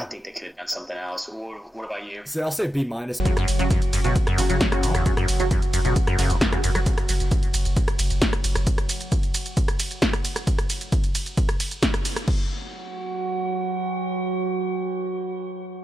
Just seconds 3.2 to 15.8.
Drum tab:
CC |----------------|----------------|----------------|----------------|
RD |x-x-x-x-x-x-x-x-|x-x-x-x-x-x-x-x-|x-x-x-x-x-x-x-x-|x-x-x-x-x-x-x-x-|
HH |xxoxxxoxxxoxxxox|xxoxxxoxxxoxxxox|xxoxxxoxxxoxxxox|xxoxxxoxxxoxxxox|
SH |xxxxxxxxxxxxxxxx|xxxxxxxxxxxxxxxx|xxxxxxxxxxxxxxxx|xxxxxxxxxxxxxxxx|
SD |-r-------r--or-r|-r-------r--or-r|-r-------r--or-r|-r-------r--or-r|
BD |o---o---o---o---|o---o---o---o---|o---o---o---o---|o---o---o---o---|

CC |----------------|x---------------|----------------|
RD |x-x-x-x-x-x-x-x-|----------------|----------------|
HH |xxoxxxoxxxoxxxox|----------------|----------------|
SH |xxxxxxxxxxxxxxxx|----------------|----------------|
SD |-r-------r--or-r|----------------|----------------|
BD |o---o---o---o---|o---------------|----------------|